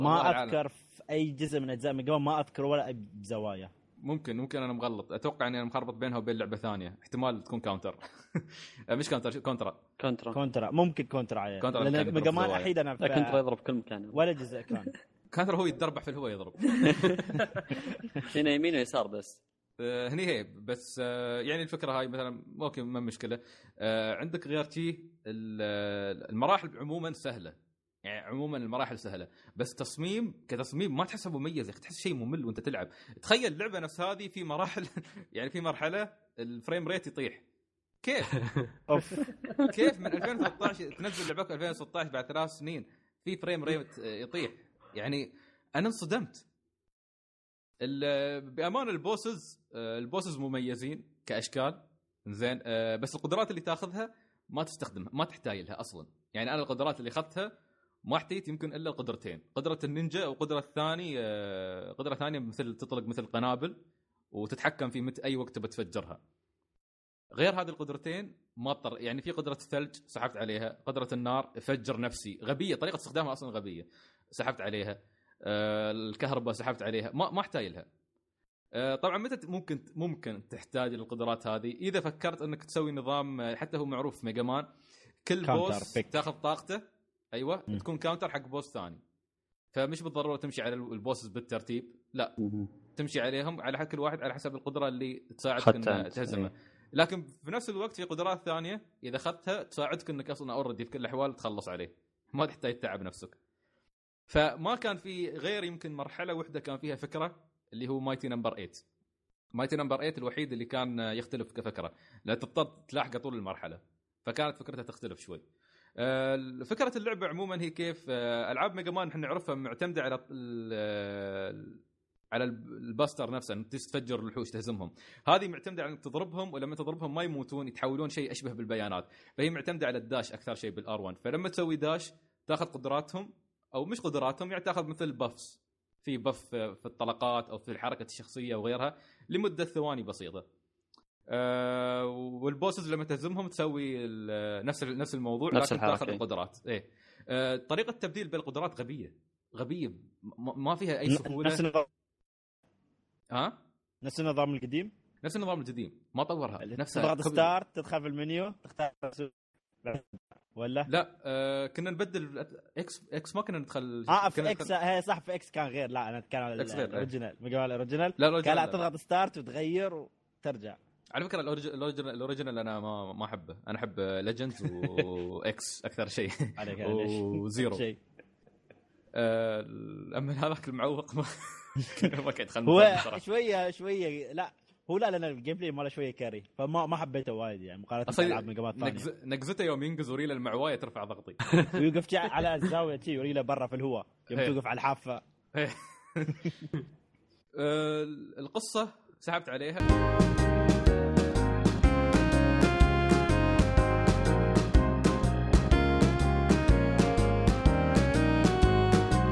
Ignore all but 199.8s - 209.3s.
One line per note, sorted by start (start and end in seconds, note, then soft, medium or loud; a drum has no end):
199.80 201.31 D#4 loud
199.89 200.15 G#1 loud
199.89 200.65 G#2 medium
199.89 200.85 D#3 medium
199.89 200.20 G#3 loud
199.89 200.85 G#3 medium
199.89 200.85 C4 medium
199.89 200.20 D#4 medium
199.89 200.20 G4 medium
199.89 200.85 G4 medium
199.89 200.20 C5 loud
199.89 kick loud
199.89 closed hi-hat medium
200.20 200.35 A#1 medium
200.20 snare medium
200.20 closed hi-hat medium
200.37 200.79 C2 medium
200.37 200.68 G#3 medium
200.37 200.68 D#4 medium
200.37 200.69 G4 medium
200.37 200.69 D#5 medium
200.37 closed hi-hat medium
200.69 snare loud
200.69 closed hi-hat medium
200.86 201.28 D#2 medium
200.86 201.35 D#3 medium
200.86 201.32 D#3 medium
200.86 201.02 A#3 medium
200.86 201.35 A#3 medium
200.86 201.35 C#4 medium
200.86 201.02 D#4 medium
200.86 200.94 F4 medium
200.86 201.02 F#4 medium
200.86 201.02 C#5 medium
200.86 kick loud
200.86 closed hi-hat medium
200.93 201.38 F#4 medium
201.16 201.26 A#3 medium
201.16 201.26 D#4 medium
201.16 201.26 F#4 medium
201.16 201.26 C#5 medium
201.16 snare loud
201.16 closed hi-hat medium
201.34 201.76 G#1 medium
201.34 201.80 G#2 medium
201.34 201.84 F#3 medium
201.34 201.65 G#3 medium
201.34 201.84 A#3 medium
201.34 201.65 C4 medium
201.34 201.82 C4 medium
201.34 201.66 F#4 medium
201.34 201.83 G#4 medium
201.34 201.66 A#4 medium
201.34 closed hi-hat medium
201.65 snare loud
201.65 closed hi-hat medium
201.83 202.09 C#2 loud
201.83 202.59 C#3 medium
201.83 203.74 F3 medium
201.83 202.14 G#3 medium
201.83 203.74 C4 medium
201.83 202.16 C4 medium
201.83 202.14 C#4 medium
201.83 203.74 C#4 medium
201.83 202.14 F4 medium
201.83 203.74 G#4 medium
201.83 202.14 C5 medium
201.83 kick loud
201.83 closed hi-hat medium
202.14 202.30 A#1 medium
202.14 202.63 D#4 medium
202.14 snare medium
202.14 clap medium
202.14 closed hi-hat medium
202.32 202.73 C2 medium
202.32 202.62 G#3 medium
202.32 202.63 C#4 medium
202.32 202.63 F4 medium
202.32 202.63 C#5 medium
202.32 closed hi-hat medium
202.62 203.32 F4 loud
202.62 snare medium
202.62 clap medium
202.62 closed hi-hat medium
202.80 203.22 C#2 medium
202.80 202.96 G#3 medium
202.80 202.96 C#4 medium
202.80 202.96 F4 medium
202.80 202.96 G4 medium
202.80 kick loud
202.80 closed hi-hat medium
203.10 203.20 G#3 medium
203.10 203.20 C#4 medium
203.10 203.20 F4 medium
203.10 203.20 G#4 medium
203.10 snare medium
203.10 clap medium
203.10 closed hi-hat medium
203.29 203.55 F#1 medium
203.29 203.59 G#3 medium
203.29 203.60 C#4 medium
203.29 203.63 D#4 medium
203.29 203.60 F4 medium
203.29 203.60 C5 medium
203.29 closed hi-hat medium
203.59 203.75 G1 medium
203.59 204.57 C4 medium
203.59 kick medium
203.59 snare loud
203.59 clap medium
203.59 closed hi-hat medium
203.77 204.03 G#1 medium
203.77 204.53 G#2 medium
203.77 204.72 F#3 medium
203.77 204.08 G#3 medium
203.77 204.72 C4 medium
203.77 204.73 D#4 medium
203.77 204.08 D#4 medium
203.77 204.08 F#4 medium
203.77 204.73 G#4 medium
203.77 204.08 C5 medium
203.77 kick loud
203.77 closed hi-hat medium
204.08 204.23 F#1 medium
204.08 snare medium
204.08 clap medium
204.08 closed hi-hat medium
204.25 204.67 A#1 medium
204.25 204.56 G#3 medium
204.25 204.56 D#4 medium
204.25 204.56 F#4 medium
204.25 204.57 A#4 medium
204.25 closed hi-hat medium
204.56 snare loud
204.56 clap medium
204.56 closed hi-hat medium
204.73 205.16 C2 medium
204.73 205.49 C3 medium
204.73 205.70 F#3 medium
204.73 204.89 G#3 medium
204.73 205.70 C4 medium
204.73 204.90 D#4 medium
204.73 205.70 D#4 medium
204.73 204.90 F#4 medium
204.73 205.70 G#4 medium
204.73 204.90 C5 loud
204.73 kick loud
204.73 closed hi-hat medium
205.05 205.14 G#3 medium
205.05 205.14 D#4 medium
205.05 205.14 F#4 medium
205.05 205.15 C5 medium
205.05 snare loud
205.05 clap medium
205.05 closed hi-hat medium
205.23 205.49 B1 medium
205.23 205.52 F5 medium
205.23 closed hi-hat medium
205.53 205.69 C2 medium
205.53 206.00 D#5 medium
205.53 kick medium
205.53 snare loud
205.53 clap medium
205.53 closed hi-hat medium
205.71 205.97 C#2 medium
205.71 206.47 C#3 medium
205.71 207.62 F3 medium
205.71 206.02 G#3 medium
205.71 207.62 A#3 medium
205.71 207.62 C#4 medium
205.71 206.02 C#4 medium
205.71 206.00 F4 loud
205.71 206.03 F4 medium
205.71 205.79 G4 medium
205.71 206.03 A#4 medium
205.71 kick loud
205.71 closed hi-hat medium
205.77 207.65 G#4 medium
206.02 206.17 C2 medium
206.02 206.53 F4 medium
206.02 snare medium
206.02 clap medium
206.02 closed hi-hat medium
206.19 206.61 C#2 medium
206.19 206.51 G#3 medium
206.19 206.51 C#4 medium
206.19 206.51 F4 medium
206.19 206.51 G4 medium
206.19 closed hi-hat medium
206.50 206.71 D#4 medium
206.50 snare loud
206.50 clap medium
206.50 closed hi-hat medium
206.68 207.10 A#1 medium
206.68 206.84 G#3 medium
206.68 206.84 C#4 medium
206.68 207.00 C#4 medium
206.68 206.84 F4 medium
206.68 206.85 A#4 medium
206.68 kick loud
206.68 closed hi-hat medium
206.99 207.08 G#3 medium
206.99 207.50 A#3 medium
206.99 207.08 C#4 medium
206.99 207.08 F4 medium
206.99 207.09 C#5 medium
206.99 snare loud
206.99 clap medium
206.99 closed hi-hat medium
207.17 207.59 G#1 medium
207.17 207.48 G#3 medium
207.17 207.48 C#4 medium
207.17 207.48 F4 medium
207.17 207.48 C#5 medium
207.17 closed hi-hat medium
207.47 207.99 C4 medium
207.47 kick medium
207.47 snare loud
207.47 clap medium
207.47 closed hi-hat medium
207.65 207.92 D#2 medium
207.65 208.41 D#3 medium
207.65 208.61 D#3 medium
207.65 207.96 G3 medium
207.65 208.61 A#3 medium
207.65 207.96 C#4 medium
207.65 208.61 C#4 medium
207.65 207.96 D#4 medium
207.65 208.61 G4 medium
207.65 207.97 A#4 loud
207.65 kick loud
207.65 closed hi-hat medium
207.96 208.11 C2 medium
207.96 208.17 C#4 medium
207.96 snare medium
207.96 clap medium
207.96 closed hi-hat medium
208.14 208.55 A#1 medium
208.14 208.45 G3 medium
208.14 208.45 C#4 medium
208.14 208.45 D#4 medium
208.14 208.45 A#4 medium
208.14 closed hi-hat medium
208.45 209.31 F#4 loud
208.45 snare loud
208.45 clap medium
208.45 closed hi-hat medium
208.62 209.04 G#1 medium
208.62 209.31 G#2 medium
208.62 209.31 F#3 medium
208.62 208.78 G#3 medium
208.62 209.31 C4 medium
208.62 209.31 D#4 soft
208.62 208.78 D#4 medium
208.62 208.78 F#4 medium
208.62 209.31 G#4 medium
208.62 208.78 C5 medium
208.62 kick loud
208.62 closed hi-hat medium
208.93 209.02 G#3 medium
208.93 209.02 D#4 medium
208.93 209.02 F#4 medium
208.93 209.03 A#4 medium
208.93 snare loud
208.93 clap medium
208.93 closed hi-hat medium
209.10 209.31 B1 medium
209.10 209.31 G#3 medium
209.10 209.31 D#4 medium
209.10 209.31 F#4 medium
209.10 209.31 C5 medium
209.10 209.31 F#5 medium
209.10 closed hi-hat medium